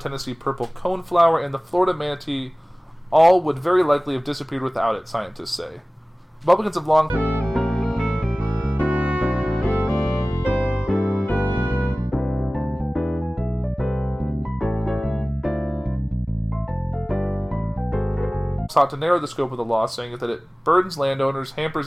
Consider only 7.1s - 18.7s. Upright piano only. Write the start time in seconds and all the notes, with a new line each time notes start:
7.13 A2 A#3 C#4 G4 A4
7.55 A#3 C#4 G4 A#4
8.79 D3 C4 D4 E4 F#4
9.21 C4 D4 E4 F#4
9.63 G2 A3 C4 F4 G4
10.46 G2 G3 C4 E4 G4
10.87 G3 C4 D4 A4
10.93 E4
11.29 G2 A3 A#3 F4 G4
11.34 B3
12.12 C3 C4 D4 E4 A#4
12.18 B4
12.39 G4 E5
12.55 C5 A5
12.80 B4 G5
12.95 E3 D4 E4 G#4 B4
13.21 B4 G#5
13.37 G#4 E5
13.64 D5
13.79 C3 C4 G4 A4 B4
14.45 B5
14.61 A2 E4 G4 A4 C#5 A5
14.86 E4 G4 A4 C#5 G5
15.02 E5
15.43 D3 E4 F4 C5 D5
16.52 E5 C6
16.68 C5 A5
16.93 A4 F5
17.09 G2 F4 G4 B4 D5
17.51 D5 B5
17.77 B4 G5
17.92 G#2 F#4 G#4 A4 C5
18.17 F#4 G#4 A4 B4
18.23 C5
18.32 G#5
18.58 F5